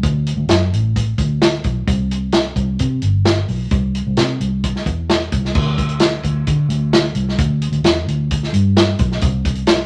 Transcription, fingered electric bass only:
0, 0, Header, 1, 2, 480
1, 0, Start_track
1, 0, Tempo, 459418
1, 38, Time_signature, 4, 2, 24, 8
1, 10300, End_track
2, 0, Start_track
2, 0, Title_t, "Fingered electric bass"
2, 0, Program_c, 0, 33
2, 35, Note_on_c, 0, 38, 102
2, 349, Note_off_c, 0, 38, 0
2, 385, Note_on_c, 0, 38, 83
2, 495, Note_off_c, 0, 38, 0
2, 512, Note_on_c, 0, 42, 91
2, 723, Note_off_c, 0, 42, 0
2, 761, Note_on_c, 0, 33, 88
2, 1176, Note_off_c, 0, 33, 0
2, 1236, Note_on_c, 0, 38, 82
2, 1654, Note_off_c, 0, 38, 0
2, 1722, Note_on_c, 0, 35, 85
2, 1929, Note_off_c, 0, 35, 0
2, 1955, Note_on_c, 0, 36, 101
2, 2641, Note_off_c, 0, 36, 0
2, 2674, Note_on_c, 0, 36, 83
2, 2885, Note_off_c, 0, 36, 0
2, 2919, Note_on_c, 0, 48, 97
2, 3128, Note_off_c, 0, 48, 0
2, 3156, Note_on_c, 0, 31, 71
2, 3574, Note_off_c, 0, 31, 0
2, 3641, Note_on_c, 0, 35, 83
2, 3849, Note_off_c, 0, 35, 0
2, 3878, Note_on_c, 0, 36, 104
2, 4191, Note_off_c, 0, 36, 0
2, 4247, Note_on_c, 0, 36, 79
2, 4348, Note_off_c, 0, 36, 0
2, 4359, Note_on_c, 0, 48, 87
2, 4568, Note_off_c, 0, 48, 0
2, 4599, Note_on_c, 0, 36, 73
2, 5015, Note_off_c, 0, 36, 0
2, 5078, Note_on_c, 0, 40, 88
2, 5495, Note_off_c, 0, 40, 0
2, 5559, Note_on_c, 0, 36, 78
2, 5767, Note_off_c, 0, 36, 0
2, 5801, Note_on_c, 0, 38, 100
2, 6484, Note_off_c, 0, 38, 0
2, 6512, Note_on_c, 0, 38, 84
2, 6723, Note_off_c, 0, 38, 0
2, 6765, Note_on_c, 0, 50, 91
2, 6970, Note_off_c, 0, 50, 0
2, 6988, Note_on_c, 0, 38, 88
2, 7408, Note_off_c, 0, 38, 0
2, 7468, Note_on_c, 0, 36, 80
2, 7680, Note_off_c, 0, 36, 0
2, 7712, Note_on_c, 0, 38, 99
2, 8027, Note_off_c, 0, 38, 0
2, 8066, Note_on_c, 0, 38, 83
2, 8175, Note_off_c, 0, 38, 0
2, 8194, Note_on_c, 0, 40, 94
2, 8403, Note_off_c, 0, 40, 0
2, 8439, Note_on_c, 0, 38, 86
2, 8854, Note_off_c, 0, 38, 0
2, 8910, Note_on_c, 0, 43, 81
2, 9328, Note_off_c, 0, 43, 0
2, 9395, Note_on_c, 0, 35, 91
2, 9603, Note_off_c, 0, 35, 0
2, 9631, Note_on_c, 0, 36, 106
2, 10300, Note_off_c, 0, 36, 0
2, 10300, End_track
0, 0, End_of_file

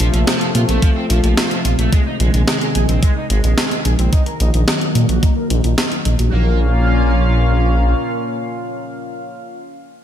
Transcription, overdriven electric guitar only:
0, 0, Header, 1, 2, 480
1, 0, Start_track
1, 0, Key_signature, -5, "minor"
1, 0, Tempo, 550459
1, 1679, Time_signature, 4, 2, 24, 8
1, 8750, End_track
2, 0, Start_track
2, 0, Title_t, "Overdriven electric guitar"
2, 0, Program_c, 0, 29
2, 120, Note_on_c, 0, 53, 74
2, 155, Note_off_c, 0, 53, 0
2, 239, Note_on_c, 0, 53, 98
2, 329, Note_off_c, 0, 53, 0
2, 359, Note_on_c, 0, 53, 100
2, 395, Note_off_c, 0, 53, 0
2, 479, Note_on_c, 0, 65, 72
2, 515, Note_off_c, 0, 65, 0
2, 599, Note_on_c, 0, 57, 74
2, 689, Note_off_c, 0, 57, 0
2, 719, Note_on_c, 0, 53, 80
2, 779, Note_off_c, 0, 53, 0
2, 838, Note_on_c, 0, 60, 97
2, 899, Note_off_c, 0, 60, 0
2, 959, Note_on_c, 0, 53, 74
2, 1019, Note_off_c, 0, 53, 0
2, 1079, Note_on_c, 0, 53, 71
2, 1139, Note_off_c, 0, 53, 0
2, 1198, Note_on_c, 0, 53, 99
2, 1289, Note_off_c, 0, 53, 0
2, 1318, Note_on_c, 0, 53, 97
2, 1379, Note_off_c, 0, 53, 0
2, 1438, Note_on_c, 0, 65, 73
2, 1475, Note_off_c, 0, 65, 0
2, 1558, Note_on_c, 0, 57, 75
2, 1649, Note_off_c, 0, 57, 0
2, 1678, Note_on_c, 0, 56, 78
2, 1739, Note_off_c, 0, 56, 0
2, 1799, Note_on_c, 0, 63, 95
2, 1859, Note_off_c, 0, 63, 0
2, 1919, Note_on_c, 0, 56, 75
2, 1979, Note_off_c, 0, 56, 0
2, 2038, Note_on_c, 0, 56, 71
2, 2075, Note_off_c, 0, 56, 0
2, 2158, Note_on_c, 0, 56, 99
2, 2249, Note_off_c, 0, 56, 0
2, 2278, Note_on_c, 0, 56, 100
2, 2315, Note_off_c, 0, 56, 0
2, 2399, Note_on_c, 0, 68, 75
2, 2435, Note_off_c, 0, 68, 0
2, 2518, Note_on_c, 0, 60, 71
2, 2609, Note_off_c, 0, 60, 0
2, 2639, Note_on_c, 0, 56, 79
2, 2699, Note_off_c, 0, 56, 0
2, 2759, Note_on_c, 0, 63, 94
2, 2819, Note_off_c, 0, 63, 0
2, 2878, Note_on_c, 0, 56, 73
2, 2939, Note_off_c, 0, 56, 0
2, 2999, Note_on_c, 0, 56, 71
2, 3059, Note_off_c, 0, 56, 0
2, 3119, Note_on_c, 0, 56, 94
2, 3209, Note_off_c, 0, 56, 0
2, 3239, Note_on_c, 0, 56, 95
2, 3299, Note_off_c, 0, 56, 0
2, 3359, Note_on_c, 0, 68, 71
2, 3395, Note_off_c, 0, 68, 0
2, 3479, Note_on_c, 0, 60, 73
2, 3569, Note_off_c, 0, 60, 0
2, 3598, Note_on_c, 0, 63, 76
2, 3659, Note_off_c, 0, 63, 0
2, 3719, Note_on_c, 0, 70, 96
2, 3779, Note_off_c, 0, 70, 0
2, 3839, Note_on_c, 0, 63, 70
2, 3899, Note_off_c, 0, 63, 0
2, 3959, Note_on_c, 0, 63, 70
2, 3995, Note_off_c, 0, 63, 0
2, 4079, Note_on_c, 0, 63, 96
2, 4169, Note_off_c, 0, 63, 0
2, 4199, Note_on_c, 0, 63, 97
2, 4235, Note_off_c, 0, 63, 0
2, 4319, Note_on_c, 0, 75, 70
2, 4355, Note_off_c, 0, 75, 0
2, 4439, Note_on_c, 0, 66, 70
2, 4529, Note_off_c, 0, 66, 0
2, 4560, Note_on_c, 0, 63, 75
2, 4620, Note_off_c, 0, 63, 0
2, 4679, Note_on_c, 0, 70, 95
2, 4739, Note_off_c, 0, 70, 0
2, 4801, Note_on_c, 0, 63, 71
2, 4860, Note_off_c, 0, 63, 0
2, 4919, Note_on_c, 0, 63, 69
2, 4979, Note_off_c, 0, 63, 0
2, 5040, Note_on_c, 0, 63, 92
2, 5130, Note_off_c, 0, 63, 0
2, 5159, Note_on_c, 0, 63, 93
2, 5219, Note_off_c, 0, 63, 0
2, 5278, Note_on_c, 0, 75, 67
2, 5315, Note_off_c, 0, 75, 0
2, 5398, Note_on_c, 0, 66, 69
2, 5489, Note_off_c, 0, 66, 0
2, 5518, Note_on_c, 0, 58, 83
2, 5742, Note_off_c, 0, 58, 0
2, 8750, End_track
0, 0, End_of_file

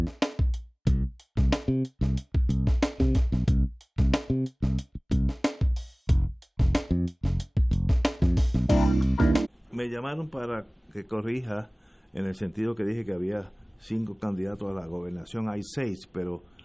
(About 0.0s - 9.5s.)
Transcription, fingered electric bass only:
0, 0, Header, 1, 3, 480
1, 0, Start_track
1, 0, Tempo, 652174
1, 639, Time_signature, 4, 2, 24, 8
1, 6971, End_track
2, 0, Start_track
2, 0, Title_t, "Fingered electric bass"
2, 0, Program_c, 0, 33
2, 641, Note_on_c, 0, 36, 100
2, 751, Note_off_c, 0, 36, 0
2, 1010, Note_on_c, 0, 36, 77
2, 1107, Note_off_c, 0, 36, 0
2, 1236, Note_on_c, 0, 48, 83
2, 1339, Note_off_c, 0, 48, 0
2, 1480, Note_on_c, 0, 36, 83
2, 1582, Note_off_c, 0, 36, 0
2, 1833, Note_on_c, 0, 36, 77
2, 1947, Note_off_c, 0, 36, 0
2, 2208, Note_on_c, 0, 48, 96
2, 2306, Note_off_c, 0, 48, 0
2, 2446, Note_on_c, 0, 35, 83
2, 2545, Note_off_c, 0, 35, 0
2, 2558, Note_on_c, 0, 36, 90
2, 2670, Note_off_c, 0, 36, 0
2, 2932, Note_on_c, 0, 36, 89
2, 3029, Note_off_c, 0, 36, 0
2, 3163, Note_on_c, 0, 48, 85
2, 3264, Note_off_c, 0, 48, 0
2, 3404, Note_on_c, 0, 36, 80
2, 3504, Note_off_c, 0, 36, 0
2, 3764, Note_on_c, 0, 36, 90
2, 3874, Note_off_c, 0, 36, 0
2, 4482, Note_on_c, 0, 29, 104
2, 4593, Note_off_c, 0, 29, 0
2, 4853, Note_on_c, 0, 29, 83
2, 4949, Note_off_c, 0, 29, 0
2, 5083, Note_on_c, 0, 41, 87
2, 5184, Note_off_c, 0, 41, 0
2, 5325, Note_on_c, 0, 29, 76
2, 5424, Note_off_c, 0, 29, 0
2, 5677, Note_on_c, 0, 29, 87
2, 5789, Note_off_c, 0, 29, 0
2, 6049, Note_on_c, 0, 41, 77
2, 6146, Note_off_c, 0, 41, 0
2, 6287, Note_on_c, 0, 35, 81
2, 6385, Note_off_c, 0, 35, 0
2, 6401, Note_on_c, 0, 36, 105
2, 6720, Note_off_c, 0, 36, 0
2, 6771, Note_on_c, 0, 39, 88
2, 6866, Note_off_c, 0, 39, 0
2, 6971, End_track
3, 0, Start_track
3, 0, Title_t, "Muted fingered electric bass strokes"
3, 1115, Note_on_c, 9, 29, 37
3, 1189, Note_off_c, 9, 29, 0
3, 1726, Note_on_c, 9, 29, 42
3, 1800, Note_off_c, 9, 29, 0
3, 3039, Note_on_c, 9, 29, 43
3, 3112, Note_off_c, 9, 29, 0
3, 3644, Note_on_c, 9, 29, 40
3, 3718, Note_off_c, 9, 29, 0
3, 4963, Note_on_c, 9, 29, 41
3, 5036, Note_off_c, 9, 29, 0
3, 5572, Note_on_c, 9, 29, 46
3, 5645, Note_off_c, 9, 29, 0
3, 6971, End_track
0, 0, End_of_file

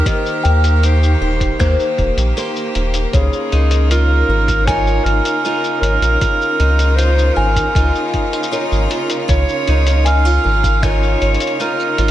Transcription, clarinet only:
0, 0, Header, 1, 2, 480
1, 0, Start_track
1, 0, Tempo, 769231
1, 37, Time_signature, 4, 2, 24, 8
1, 7556, End_track
2, 0, Start_track
2, 0, Title_t, "Clarinet"
2, 0, Program_c, 0, 71
2, 48, Note_on_c, 0, 70, 89
2, 529, Note_on_c, 0, 72, 86
2, 539, Note_off_c, 0, 70, 0
2, 1243, Note_off_c, 0, 72, 0
2, 1960, Note_on_c, 0, 68, 93
2, 2413, Note_off_c, 0, 68, 0
2, 2438, Note_on_c, 0, 70, 104
2, 2905, Note_on_c, 0, 73, 112
2, 2914, Note_off_c, 0, 70, 0
2, 3144, Note_on_c, 0, 70, 116
2, 3154, Note_off_c, 0, 73, 0
2, 3619, Note_off_c, 0, 70, 0
2, 3623, Note_on_c, 0, 70, 122
2, 4340, Note_on_c, 0, 72, 105
2, 4349, Note_off_c, 0, 70, 0
2, 4581, Note_on_c, 0, 70, 98
2, 4590, Note_off_c, 0, 72, 0
2, 5069, Note_off_c, 0, 70, 0
2, 5796, Note_on_c, 0, 73, 115
2, 6282, Note_on_c, 0, 77, 119
2, 6291, Note_off_c, 0, 73, 0
2, 6760, Note_on_c, 0, 73, 109
2, 6770, Note_off_c, 0, 77, 0
2, 7244, Note_on_c, 0, 70, 105
2, 7253, Note_off_c, 0, 73, 0
2, 7556, Note_off_c, 0, 70, 0
2, 7556, End_track
0, 0, End_of_file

